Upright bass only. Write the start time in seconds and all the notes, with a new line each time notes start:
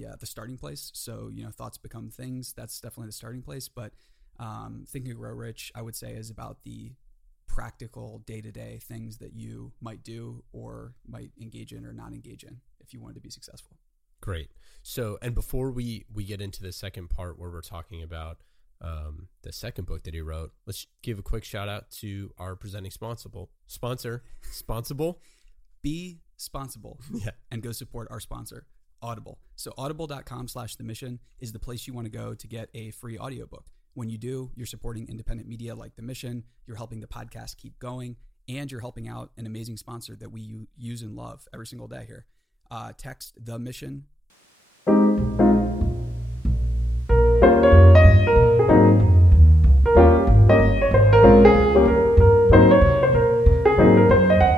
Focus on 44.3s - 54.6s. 45.17 A#1
45.81 A#1
46.45 A#1
47.09 A#1
47.41 D#2
47.72 F2
48.04 G2
48.36 A#2
48.69 G#2
49.00 F2
49.32 D#2
49.64 C#2
49.83 muted upright bass stroke
49.95 D#2
50.15 muted upright bass stroke
50.27 G#1
50.47 muted upright bass stroke
50.59 G1
50.91 G#1
51.22 A#1
51.54 C#2
51.85 D#2
52.06 muted upright bass stroke
52.17 G2
52.49 G#2
52.82 C3
53.13 A#2
53.46 C3
53.77 G#2
54.09 F#2
54.41 D#2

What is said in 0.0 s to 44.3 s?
uh, the starting place. So you know, thoughts become things. That's definitely the starting place. But um, Think and Grow Rich, I would say, is about the practical day to day things that you might do or might engage in or not engage in if you wanted to be successful. Great. So, and before we we get into the second part where we're talking about um, the second book that he wrote, let's give a quick shout out to our presenting sponsible sponsor, sponsible. Be sponsible Yeah. and go support our sponsor, Audible. So audible.com slash the mission is the place you want to go to get a free audiobook. When you do, you're supporting independent media like the mission, you're helping the podcast keep going, and you're helping out an amazing sponsor that we use and love every single day here. Uh, text the mission